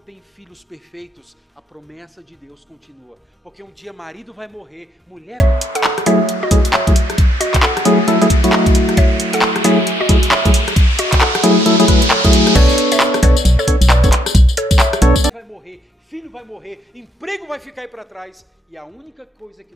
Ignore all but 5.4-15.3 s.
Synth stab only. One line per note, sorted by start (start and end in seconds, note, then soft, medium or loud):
6.06 6.20 F#3 medium
6.06 6.20 A3 medium
6.06 6.20 E4 medium
6.06 6.20 G#4 medium
6.51 6.59 F#3 medium
6.51 6.59 A3 medium
6.51 6.59 E4 medium
6.51 6.59 G#4 medium
6.87 6.92 F#3 medium
6.87 6.92 A3 medium
6.87 6.92 E4 medium
6.87 6.92 G#4 medium
7.85 7.99 F#3 medium
7.85 7.99 A3 medium
7.85 7.99 E4 medium
7.85 7.99 G#4 loud
8.08 8.18 F#3 medium
8.08 8.18 A3 medium
8.08 8.18 E4 medium
8.08 8.18 A4 medium
8.21 8.27 F#3 medium
8.21 8.27 A3 medium
8.21 8.27 E4 medium
8.21 8.27 G#4 loud
8.44 9.62 F#3 medium
8.44 9.62 A3 medium
8.44 9.62 E4 medium
8.44 9.62 F#4 medium
9.64 9.78 F#3 medium
9.64 9.78 A3 medium
9.64 9.78 E4 medium
9.64 9.78 G#4 medium
10.09 10.18 F#3 medium
10.09 10.18 A3 medium
10.09 10.18 E4 medium
10.09 10.18 G#4 medium
10.45 10.51 F#3 medium
10.45 10.51 A3 medium
10.45 10.51 E4 medium
10.45 10.51 G#4 medium
11.43 11.57 F#3 medium
11.43 11.57 A3 medium
11.43 11.57 E4 medium
11.43 11.57 G#4 loud
11.66 11.76 F#3 medium
11.66 11.76 A3 medium
11.66 11.76 E4 medium
11.66 11.76 A4 medium
11.80 11.85 F#3 medium
11.80 11.85 A3 medium
11.80 11.85 E4 medium
11.80 11.85 G#4 loud
11.88 12.02 F#3 medium
11.88 12.02 A3 medium
11.88 12.02 E4 medium
11.88 12.02 B4 medium
12.24 12.54 F#3 medium
12.24 12.55 A3 medium
12.24 12.54 E4 medium
12.24 12.54 G#4 loud
12.55 13.19 B3 loud
12.55 13.19 D4 medium
12.55 13.19 A4 medium
12.55 13.19 C#5 loud
13.23 13.36 B3 medium
13.23 13.36 D4 medium
13.23 13.36 A4 medium
13.23 13.36 C#5 medium
13.68 13.76 B3 medium
13.68 13.76 D4 medium
13.68 13.76 A4 medium
13.68 13.76 C#5 medium
14.04 14.09 B3 medium
14.04 14.09 D4 medium
14.04 14.09 A4 medium
14.04 14.09 C#5 medium
15.02 15.15 B3 medium
15.02 15.15 D4 medium
15.02 15.15 A4 medium
15.02 15.15 C#5 loud
15.24 15.30 B3 medium
15.24 15.30 D4 medium
15.24 15.30 A4 medium
15.24 15.30 D5 medium